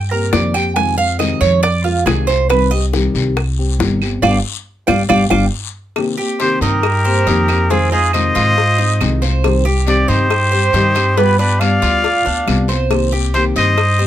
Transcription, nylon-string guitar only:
0.12 A#3 C4 G4
0.32 C3 D#3 A#3 C4 G4
0.55 A#3 C4 G4
0.76 C3 D#3 G#3 C4 F4
0.98 G#3 C4 F4
1.20 C3 D#3 G#3 C4 F4
1.63 muted nylon-string guitar stroke
1.85 G#3 C4 F4
2.07 C3 D#3 G#3 C4 F4
2.29 G#3 C4 F4
2.50 C3 D#3 G3 C4 G4
2.73 G3 C4 G4
2.94 C3 D#3 G3 C4 G4
3.59 G3 C4 G4
3.81 C3 D#3 G3 C4 G4
4.02 G3 C4 G4
4.24 G3 B3 D4
4.88 G3 B3 D4
5.09 G3 B3 D4
5.31 G3 B3 D4
5.96 C3 D#3 A#3 C4 G4
6.19 A#3 C4 G4
6.40 C3 D#3 A#3 C4 G4
6.84 muted nylon-string guitar stroke
7.05 A#3 C4 G4
7.27 C3 D#3 A#3 C4 G4
7.50 A#3 C4 G4
7.70 C3 D#3 G#3 C4 F4
7.91 G#3 C4 F4
8.14 C3 D#3 G#3 C4 F4
8.58 muted nylon-string guitar stroke
8.79 G#3 C4 F4
9.01 C3 D#3 G#3 C4 F4
9.23 G#3 C4 F4
9.44 C3 D#3 G3 C4 G4
9.65 G3 C4 G4
9.86 C3 D#3 G3 C4 G4
10.30 muted nylon-string guitar stroke
10.53 G3 C4 G4
10.74 C3 D#3 G3 C4 G4
10.97 G3 C4 G4
11.17 G3 B3 F4
11.39 B3 F4
11.61 G3 B3 F4
12.05 muted nylon-string guitar stroke
12.24 B3 F4
12.46 G3 B3 F4
12.68 B3 F4
12.90 C3 D#3 A#3 C4 G4
13.12 A#3 C4 G4
13.35 C3 D#3 A#3 C4 G4
13.77 muted nylon-string guitar stroke
13.99 A#3 C4 G4

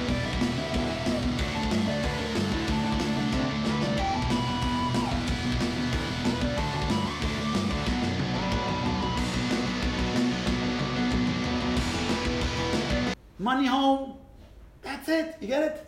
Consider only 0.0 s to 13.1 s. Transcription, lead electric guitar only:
0.08 D5
0.25 E5
1.55 A5
1.72 E5
1.87 D5
2.04 B4
2.21 A#4
2.35 A4
2.52 E4
2.71 D4
2.84 D4
3.64 B4
3.82 D5
3.99 G5
4.15 A5
4.31 B5
4.48 B5
6.24 B4
6.41 D5
6.58 A5
6.76 A5
6.91 B5
7.07 D6
8.34 D5 B5
8.52 D5 B5
8.66 D5 B5
8.83 F#5 A5
9.01 B5
11.94 A4
12.12 B4
12.43 B4
12.90 D5
13.06 F#5

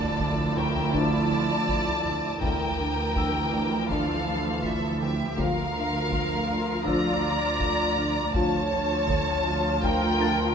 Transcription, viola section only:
Already playing: F3 E4
2.41 E3 F3
5.38 F3 F4
8.34 F3 F4

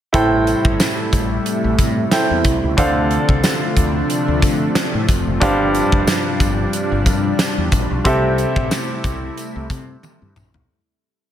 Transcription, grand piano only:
0.13 A2 E4 A4 C5 G5
2.11 E4 A4 C5 G5
2.77 D3 D4 A4 C5 F5
5.40 G2 D4 G4 C5 F5
8.04 C3 C4 G4 A4 E5

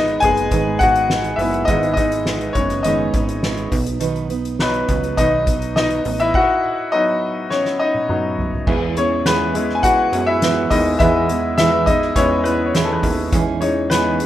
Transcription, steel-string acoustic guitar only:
Already playing: G#3 B3 D#4 B4
0.23 G#3 B3 D#4 B4
0.52 G#2 D#3 G#3 B3 D#4 B4
0.81 G#3 B3 D#4 B4
1.10 G#3 B3 D#4 B4
1.39 G#3 B3 D#4 B4
1.68 G#2 D#3 G#3 B3 D#4 B4
1.97 G#3 B3 D#4 B4
2.25 G#3 B3 D#4 B4
2.55 G#3 B3 D#4 B4
2.84 G#2 D#3 G#3 B3 D#4 B4
3.13 G#3 B3 D#4 B4
3.42 G#3 B3 D#4 B4
3.71 F#3 B3 D#4 B4
4.00 B2 D#3 F#3 B3 D#4 B4
4.29 F#3 B3 D#4 B4
4.59 F#3 B3 D#4 B4
4.88 F#3 B3 D#4 B4
5.17 B2 D#3 F#3 B3 D#4 B4
5.47 F#3 B3 D#4 B4
5.75 F#3 B3 D#4 B4
6.04 F#3 B3 D#4 B4
8.67 E2 E3 G#3 B3 E4 G#4
8.96 G#3 B3 E4 G#4
9.26 E2 E3 G#3 B3 E4 G#4
9.54 G#3 B3 E4 G#4
9.83 G#3 B3 E4 G#4
10.13 G#3 B3 E4 G#4
10.42 E2 E3 G#3 B3 E4 G#4
10.70 G#3 B3 E4 G#4
11.00 E2 E3 G#3 B3 E4 G#4
11.28 G#3 B3 E4 G#4
11.58 E2 E3 G#3 B3 E4 G#4
11.87 G#3 B3 E4 G#4
12.16 G#3 B3 E4 G#4
12.45 G#3 B3 E4 G#4
12.75 E2 E3 G#3 B3 E4 G#4
13.03 G#3 B3 E4 G#4
13.32 E2 E3 G#3 C#4 D#4 G#4
13.61 G#3 C#4 D#4 G#4
13.91 E2 E3 G#3 C#4 D#4 G#4
14.20 C#4 D#4 G#4

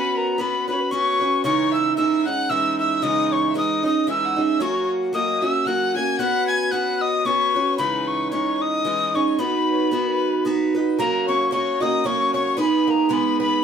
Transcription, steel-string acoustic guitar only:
Already playing: B3 C#4 F#4 B4
0.38 B3 C#4 F#4 B4
0.68 C#4 F#4 B4
0.91 B3 C#4 F#4 B4
1.20 C#4 F#4 B4
1.44 C#3 E3 G#3 C#4 D#4
1.97 E3 G#3 C#4 D#4
2.26 G#3 C#4 D#4
2.50 E3 G#3 C#4 D#4
3.02 C#3 E3 G#3 C#4 D#4
3.54 E3 G#3 C#4 D#4
3.83 G#3 C#4 D#4
4.07 E3 G#3 C#4 D#4
4.36 G#3 C#4 D#4
4.60 F#3 A#3 C#4 F#4
5.13 F#3 A#3 C#4 F#4
5.42 A#3 C#4 F#4
5.66 F#3 A#3 C#4 F#4
5.95 A#3 C#4 F#4
6.19 B3 C#4 F#4 B4
6.71 B3 C#4 F#4 B4
7.25 B3 C#4 F#4 B4
7.54 C#4 F#4 B4
7.78 C#3 E3 G#3 C#4 D#4
8.32 E3 G#3 C#4 D#4
8.84 E3 G#3 C#4 D#4
9.14 G#3 C#4 D#4
9.39 B3 D#4 F#4 B4
9.91 B3 D#4 F#4 B4
10.45 B3 D#4 F#4 B4
10.75 D#4 F#4 B4
10.99 F#3 A#3 C#4 F#4
11.51 F#3 A#3 C#4 F#4
11.81 A#3 C#4 F#4
12.04 F#3 A#3 C#4 F#4
12.57 G#3 B3 D#4 G#4
13.09 G#3 B3 D#4 G#4

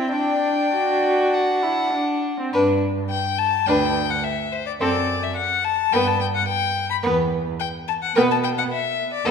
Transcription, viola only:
Already playing: C4
0.13 D4
0.73 F#4
1.63 E4
1.93 D4
2.40 C4
2.54 D4
3.67 D4
4.81 C4
5.93 B3
7.04 B3
8.16 B3
9.26 B3

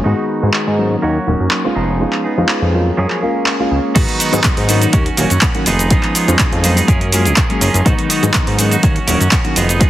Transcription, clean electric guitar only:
0.04 D#3 B3 D#4 F#4
1.02 A#3 C#4 F#4
1.75 F3 B3 D#4 G#4
2.24 B3 D#4 G#4
2.97 F3 A#3 C#4 G#4
3.22 A#3 C#4 G#4
3.95 D#3 B3 D#4 F#4
4.19 D#3 B3 D#4 F#4
4.44 D#3 B3 D#4 F#4
4.68 D#3 B3 D#4 F#4
4.81 B3 D#4 F#4
4.93 A#3 C#4 F#4
5.05 C#4 F#4
5.17 A#3 C#4 F#4
5.30 C#4 F#4
5.42 A#3 C#4 F#4
5.54 C#4 F#4
5.66 F3 B3 D#4 G#4
5.91 B3 D#4 G#4
6.14 F3 B3 D#4 G#4
6.40 B3 G#4
6.63 F3 B3 D#4 G#4
6.76 B3 D#4 G#4
6.88 F3 A#3 C#4 G#4
7.00 A#3 C#4 G#4
7.12 F3 A#3 C#4 G#4
7.25 A#3 C#4 G#4
7.36 F3 A#3 C#4 G#4
7.49 A#3 C#4 G#4
7.61 F3 A#3 C#4 G#4
7.85 D#3 B3 D#4 F#4
8.09 D#3 B3 D#4 F#4
8.34 D#3 B3 D#4 F#4
8.58 D#3 B3 D#4 F#4
8.71 B3 D#4 F#4
8.83 A#3 C#4
8.95 C#4 F#4
9.07 A#3 C#4 F#4
9.20 C#4 F#4
9.32 A#3
9.44 C#4 F#4
9.56 F3 B3 D#4 G#4
9.69 B3 D#4 G#4
9.80 F3 B3 D#4 G#4

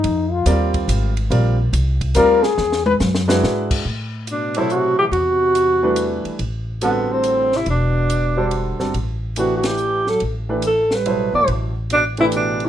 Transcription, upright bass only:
0.04 F2
0.46 D#2
0.88 G#1
1.30 A#1
1.73 C2
2.15 D2
2.58 E2
3.00 F#2
3.43 G#2
3.85 A2
5.11 E2
6.25 muted upright bass stroke
6.39 A1
7.66 E1
8.80 G1
8.94 A1
10.22 A1
11.34 E2
11.48 A1

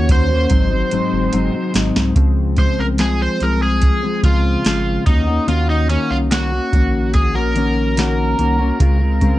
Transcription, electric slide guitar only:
0.12 C5
2.59 C5
2.80 A#4
3.01 G#4
3.22 C5
3.43 A#4
3.63 G#4
4.25 F4
5.06 D#4
5.49 F4
5.70 D#4
5.90 C#4
6.11 F4
6.32 F#4
7.14 G#4
7.35 A#4

